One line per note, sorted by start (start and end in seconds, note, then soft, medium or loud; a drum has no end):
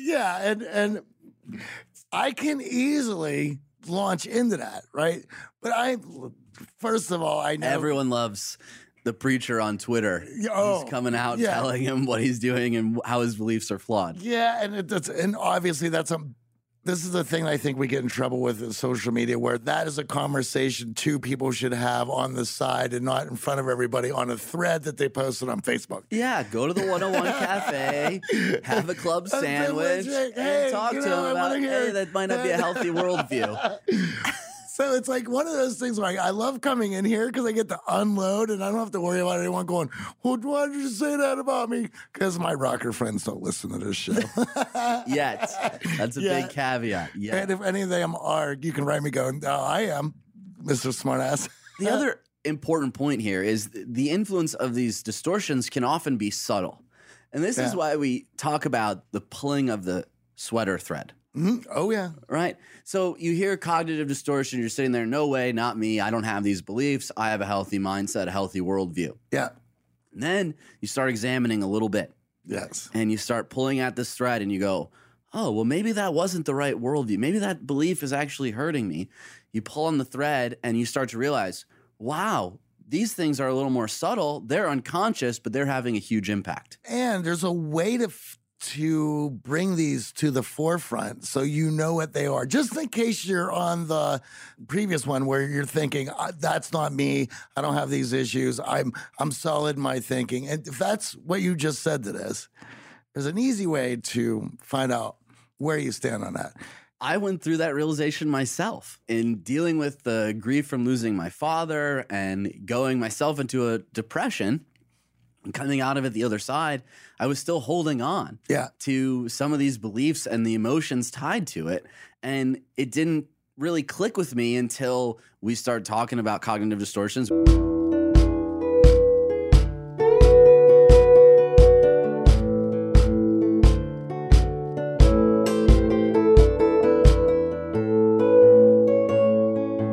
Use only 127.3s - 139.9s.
127.30 127.45 E2 medium
127.30 129.53 E3 soft
127.30 127.91 D4 soft
127.30 128.40 E4 medium
127.46 128.13 E2 medium
127.46 kick medium
127.92 129.50 D4 soft
128.14 128.82 E2 medium
128.14 129.28 G#4 soft
128.14 kick medium
128.61 129.50 B4 soft
128.83 129.52 E2 medium
128.83 kick medium
129.30 129.50 G#4 medium
129.52 130.19 D3 medium
129.52 kick medium
129.98 130.21 F#4 soft
129.98 130.44 B4 medium
130.20 130.88 D3 medium
130.20 130.68 F#4 medium
130.20 kick medium
130.45 130.91 B4 medium
130.67 131.81 C4 soft
130.67 131.14 F#4 medium
130.89 131.56 D3 medium
130.89 131.36 B4 medium
130.89 kick medium
131.15 131.60 F#4 medium
131.38 132.28 B4 medium
131.57 132.24 D3 medium
131.57 132.28 F#4 medium
131.57 kick medium
131.83 132.28 D4 medium
132.04 132.26 A3 soft
132.25 132.93 A2 medium
132.25 132.71 E3 medium
132.25 kick medium
132.72 133.63 E3 soft
132.94 133.63 A2 medium
132.94 kick medium
133.41 134.76 A3 soft
133.63 134.29 D3 medium
133.63 134.98 C5 medium
133.63 kick medium
134.10 134.98 F#4 medium
134.30 134.97 D3 medium
134.30 kick medium
134.77 134.97 D4 medium
134.99 135.67 A2 medium
134.99 136.37 E3 medium
134.99 135.45 A3 soft
134.99 135.46 C#4 medium
134.99 135.46 E4 medium
134.99 kick medium
135.46 136.14 A3 soft
135.46 135.67 G4 medium
135.46 135.68 C5 medium
135.68 136.37 A2 medium
135.68 135.89 G4 medium
135.68 135.90 C5 medium
135.68 kick medium
135.90 136.13 G4 medium
135.90 136.14 C5 medium
136.14 136.37 A3 soft
136.14 136.25 E4 medium
136.14 136.37 A4 medium
136.37 137.05 E2 medium
136.37 136.82 E3 soft
136.37 136.82 D4 soft
136.37 136.45 E4 medium
136.37 136.59 A4 medium
136.37 kick medium
136.59 136.74 E4 medium
136.59 136.82 A4 medium
136.83 137.03 B3 medium
136.83 137.50 D4 soft
136.83 137.04 E4 medium
137.04 137.74 E2 medium
137.04 137.27 B3 medium
137.04 137.27 E4 medium
137.04 kick medium
137.28 137.73 E4 medium
137.51 137.71 D4 soft
137.73 138.41 A2 medium
137.73 138.19 A4 medium
138.19 139.55 C#4 soft
138.19 138.87 B4 medium
138.42 139.09 A2 medium
138.87 139.08 C#5 medium
139.09 139.78 A2 medium
139.09 139.92 C#5 medium
139.56 139.92 C#4 soft
139.79 139.92 A2 medium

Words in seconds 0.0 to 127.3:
Yeah, and and I can easily launch into that, right? But I first of all, I know everyone loves the preacher on Twitter. Oh, he's coming out yeah. telling him what he's doing and how his beliefs are flawed. Yeah, and it, that's and obviously that's a this is the thing I think we get in trouble with in social media, where that is a conversation two people should have on the side and not in front of everybody on a thread that they posted on Facebook. Yeah, go to the 101 cafe, have a club sandwich, and talk to them about, hey, that might not be a healthy worldview. So it's like one of those things where I, I love coming in here because I get to unload and I don't have to worry about anyone going, well, why did you say that about me? Because my rocker friends don't listen to this show. Yet. That's a Yeah. big caveat. and if any of them are, you can write me going, oh, I am Mr. Smartass. The other important point here is the influence of these distortions can often be subtle. And this is why we talk about the pulling of the sweater thread. Mm-hmm. oh, yeah. right? So you hear cognitive distortion, you're sitting there, no way, not me. I don't have these beliefs. I have a healthy mindset, a healthy worldview. Yeah. And then you start examining a little bit Yes. and you start pulling at this thread and you go, oh, well, maybe that wasn't the right worldview. Maybe that belief is actually hurting me. You pull on the thread and you start to realize, wow, these things are a little more subtle. They're unconscious, but they're having a huge impact. And there's a way to to bring these to the forefront so you know what they are. Just in case you're on the previous one where you're thinking "Uh, that's not me. I don't have these issues. I'm I'm solid in my thinking. And if that's what you just said to this, there's an easy way to find out where you stand on that. I went through that realization myself in dealing with the grief from losing my father and going myself into a depression coming out of it the other side. I was still holding on Yeah. to some of these beliefs and the emotions tied to it. And it didn't really click with me until we started talking about cognitive distortions.